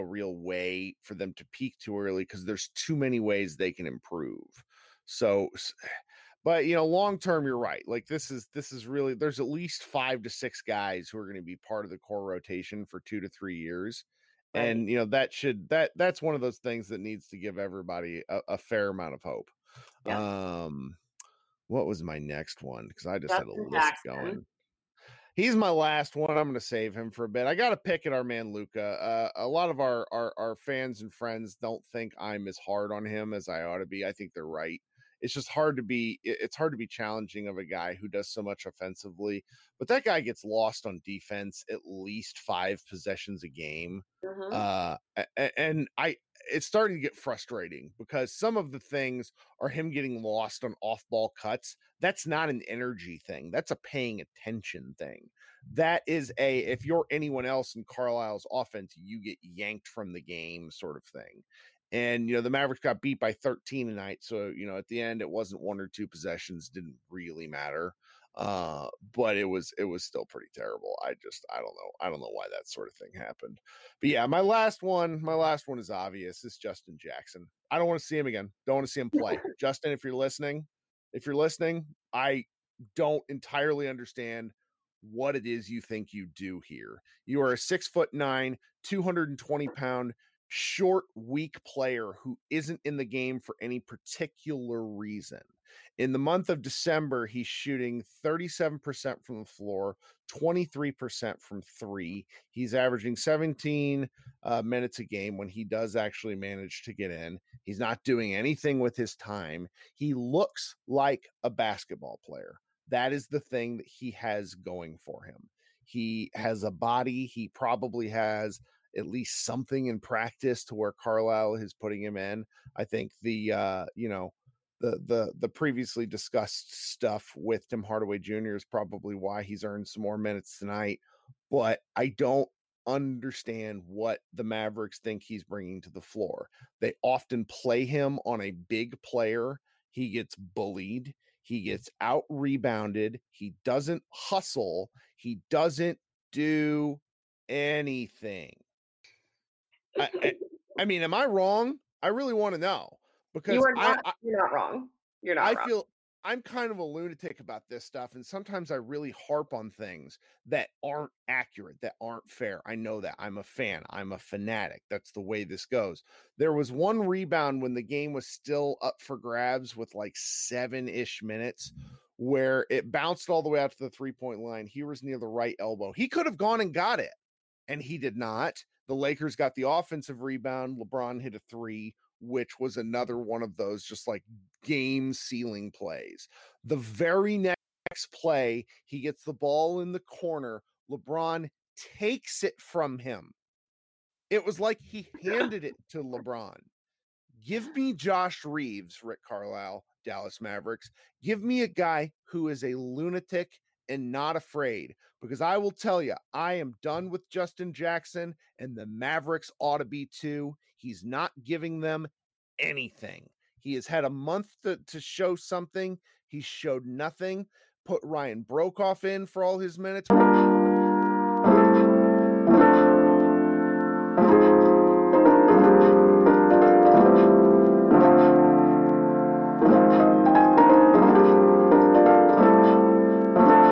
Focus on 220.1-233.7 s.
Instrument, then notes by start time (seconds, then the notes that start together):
felt piano
Already playing: G3
220.10 A#3 D4
220.16 F4 A#4
221.44 G3 A3 C4
221.49 E4 G#4
221.57 A4
222.47 E3 A3
222.53 F3 C4 D4
222.61 A4
224.17 F3 G#3
224.25 C4 D#4
224.31 G#4
225.13 D#4 C5
225.25 D4 A#4
225.48 F3 C4 G#4
225.53 G3 A#3
225.60 D4 G4
226.26 D4 A#4
226.50 F4 D5
226.62 A4 F5
226.85 F4 D5
226.93 E3 G3 A3
226.98 B3 G4
227.05 C4
227.91 D3 F3
227.97 A3 C4
228.04 F4
229.61 D#3 F3
229.68 G#3 C4
229.75 F4
230.00 D#5
230.26 G5
230.35 G#5
230.57 D4 A#4 A#5
230.69 D#4 C5
230.94 F3 C4 G#4
230.98 G3 A#3
231.05 D4 F#4
231.15 G4
231.71 D4 A#4
231.95 F4 D5
232.06 A4 F5
232.29 F4 D5
232.37 G3 A3 C4
232.42 E4 A4
233.36 F3 A3
233.42 C4 D4
233.49 A4